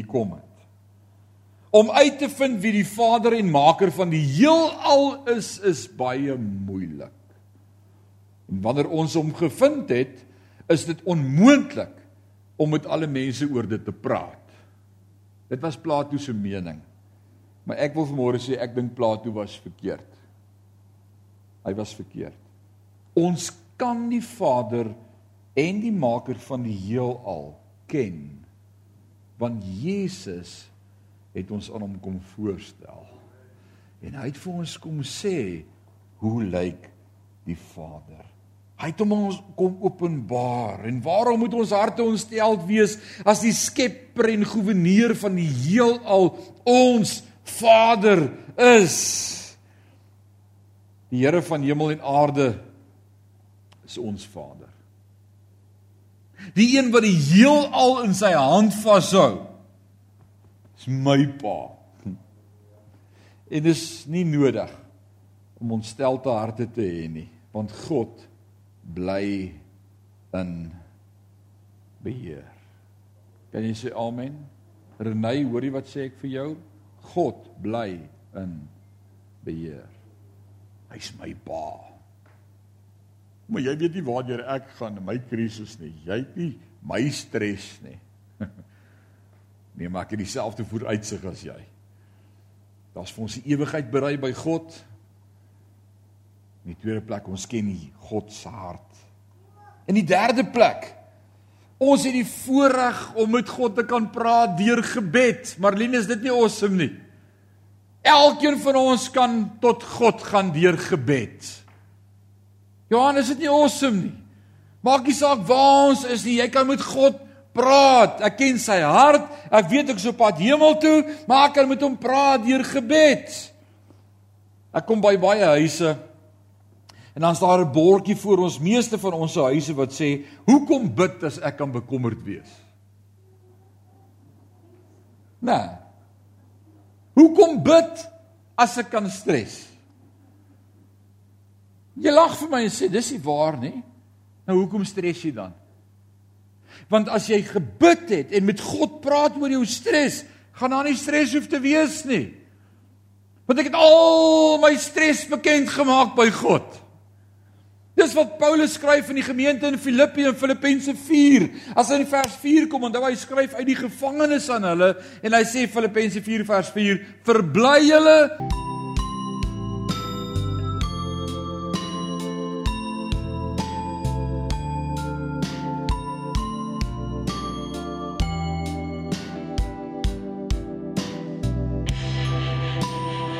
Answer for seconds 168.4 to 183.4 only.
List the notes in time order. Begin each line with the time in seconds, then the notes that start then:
Already playing: C2 C3 E3 G3 C4 E4 G4 B4 G5
168.50 B5, kick, closed hi-hat
168.97 G3 C6, kick, closed hi-hat
169.43 A1 E4, kick, closed hi-hat
169.89 B4 E6, snare, closed hi-hat
170.35 G1 D4, closed hi-hat
170.59 E4
170.81 F1 F3 E4 A4 C5 D6, kick, closed hi-hat
171.27 C4, closed hi-hat
171.74 E4 C6, snare, closed hi-hat
172.19 A4, closed hi-hat
172.66 A3 B5, kick, closed hi-hat
173.12 E1 E4, kick, closed hi-hat
173.58 A4 A5, snare, closed hi-hat
174.04 C2 E4, closed hi-hat
174.50 D2 D3 F3 D4 A4 A5, kick, closed hi-hat
174.97 C4 F6, closed hi-hat
175.42 F4, snare, closed hi-hat
175.89 A4 B5, kick, closed hi-hat
176.35 A3 D5 C6, kick, closed hi-hat
176.81 B1 F4, kick, closed hi-hat
177.27 G4 D6, snare, closed hi-hat
177.51 A4
177.74 D2 F4, closed hi-hat
178.19 E2 E3 B3 G4 B4 G5, kick, closed hi-hat
178.66 D4, closed hi-hat
179.12 D4, snare, closed hi-hat
179.35 E4
179.58 B4, kick, closed hi-hat
180.04 G3, kick, closed hi-hat
180.50 D2 E4, kick, closed hi-hat
180.97 B4, snare, closed hi-hat
181.43 B1 E4, closed hi-hat
181.87 C2 C3 E3 G3 E4 B4 E5 G5, kick, crash
181.91 B3 E4
182.25 D6
182.35 E4
182.81 B4 B5, snare, ride, tambourine
183.28 E4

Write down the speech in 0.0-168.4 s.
Hier kom dit. om uit te vind wie die Vader en Maker van die heelal is, is baie moeilik. En wanneer ons hom gevind het, is dit onmoontlik om met alle mense oor dit te praat. Dit was Plato se mening. Maar ek wil vanmôre sê ek dink Plato was verkeerd. Hy was verkeerd. Ons kan die Vader en die maker van die heelal ken want Jesus het ons aan hom kom voorstel. En hy het vir ons kom sê hoe lyk die Vader? Hy het hom ons kom openbaar. En waarom moet ons harte ontsteld wees as die skepper en goewerneur van die heelal ons Vader is? Die Here van hemel en aarde is ons Vader. Die een wat die heelal in sy hand vashou is my pa. En dit is nie nodig om ontstelte harte te hê nie, want God bly in beheer. Kan jy sê amen? Renay, hoor jy wat sê ek vir jou? God bly in beheer. Hy's my pa. Maar jy weet nie waartoe ek gaan in my krisis nie. Jy het nie my stres nie. nee, maar ek het dieselfde vooruitsig as jy. Daar's vir ons die ewigheid berei by God. In die tweede plek ons ken nie God se hart. In die derde plek ons het die voorreg om met God te kan praat deur gebed. Marlene, is dit nie awesome nie? Elkeen van ons kan tot God gaan deur gebed. Johan, is dit nie awesome nie? Maak nie saak waar ons is nie, jy kan met God praat. Ek ken sy hart. Ek weet ek is op pad hemel toe, maar ek kan met hom praat deur gebed. Ek kom by baie huise En dan staan daar 'n bordjie voor ons meeste van ons huise wat sê: "Hoekom bid as ek kan bekommerd wees?" Nee. Hoekom bid as ek kan stres? Jy lag vir my en sê dis nie waar nie. Nou hoekom stres jy dan? Want as jy gebid het en met God praat oor jou stres, gaan daar nie stres hoef te wees nie. Want ek het al my stres bekend gemaak by God. Dis wat Paulus skryf in die gemeente in Filippi in Filippense 4. As hy in vers 4 kom, onthou hy skryf uit die gevangenes aan hulle en hy sê Filippense 4 vers 4: "Verbly julle